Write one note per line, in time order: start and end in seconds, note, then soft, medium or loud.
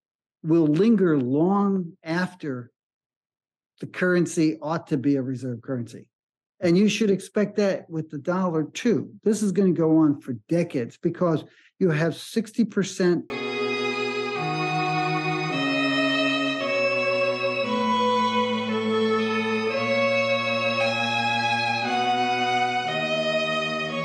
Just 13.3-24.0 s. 13.30 14.35 B2 medium
13.30 14.38 G#4 medium
13.30 14.35 D#6 medium
14.35 15.51 D#3 medium
14.35 15.52 F#4 medium
14.35 15.53 F#4 medium
14.35 15.53 D#6 medium
15.52 16.57 C#3 medium
15.52 16.61 D#5 loud
15.52 16.62 D#5 loud
15.52 16.58 E6 medium
16.58 17.62 B2 medium
16.58 17.64 C#5 medium
16.58 17.65 C#5 medium
16.58 17.66 E6 medium
17.64 19.66 A2 medium
17.64 18.70 B4 medium
17.64 18.70 B4 loud
17.64 18.68 C#6 medium
18.68 19.70 A4 loud
18.68 19.20 C#6 medium
19.19 19.72 D#6 medium
19.69 21.80 A#2 medium
19.69 20.81 C#5 loud
19.69 21.84 E6 medium
20.80 21.84 G#5 loud
20.80 21.86 G#5 loud
21.84 22.85 B2 medium
21.84 22.90 F#5 loud
21.84 22.90 F#5 medium
21.84 22.85 D#6 medium
22.87 23.92 D#2 medium
22.87 23.91 D#5 medium
22.87 23.91 D#5 loud
22.87 23.89 D#6 medium
23.90 24.04 E2 medium
23.90 24.04 C#5 medium
23.90 24.04 C#5 loud
23.90 24.04 C#6 medium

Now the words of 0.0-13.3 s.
will linger long after the currency ought to be a reserve currency. And you should expect that with the dollar too. This is going to go on for decades because you have 60%